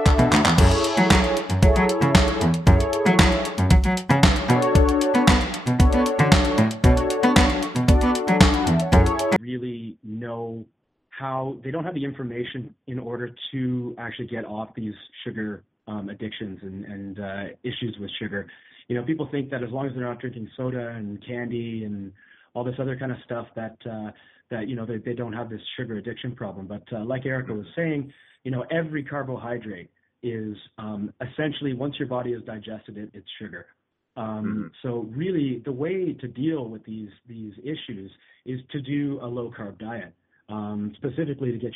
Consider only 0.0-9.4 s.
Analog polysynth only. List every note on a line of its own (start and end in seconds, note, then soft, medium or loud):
0.00 0.40 D4 medium
0.00 0.40 F#4 medium
0.00 0.41 A4 medium
0.00 0.41 E5 medium
0.58 1.39 E4 medium
0.58 1.39 G#4 medium
0.58 1.39 A4 medium
0.58 1.39 C#5 loud
1.62 2.43 E4 medium
1.62 2.43 G#4 medium
1.62 2.43 A4 medium
1.62 2.43 C#5 loud
2.66 3.47 E4 medium
2.66 3.47 G#4 medium
2.66 3.48 A4 medium
2.66 3.48 C#5 loud
4.10 4.23 C#5 medium
4.10 4.23 F#5 medium
4.23 4.36 B4 medium
4.23 4.36 E5 medium
4.37 4.61 G#4 medium
4.37 4.48 C#5 medium
4.49 5.33 D4 loud
4.49 5.33 F#4 loud
4.49 5.33 A4 medium
4.49 5.33 C#5 loud
5.79 6.60 D4 medium
5.79 6.60 F#4 medium
5.79 6.60 A4 medium
5.79 6.60 C#5 medium
6.83 7.65 D4 medium
6.83 7.65 F#4 medium
6.83 7.65 A4 medium
6.83 7.65 C#5 medium
7.88 8.69 D4 medium
7.88 8.69 F#4 medium
7.88 8.69 A4 medium
7.88 8.15 D5 loud
8.41 8.53 G#5 medium
8.41 8.53 C#6 medium
8.54 8.67 F#5 medium
8.54 8.66 B5 medium
8.67 8.80 E5 medium
8.67 8.79 A5 medium
8.81 8.93 C#5 medium
8.81 9.05 F#5 medium
8.93 9.36 E4 medium
8.93 9.36 G#4 medium
8.93 9.36 A4 medium
8.93 9.36 C#5 loud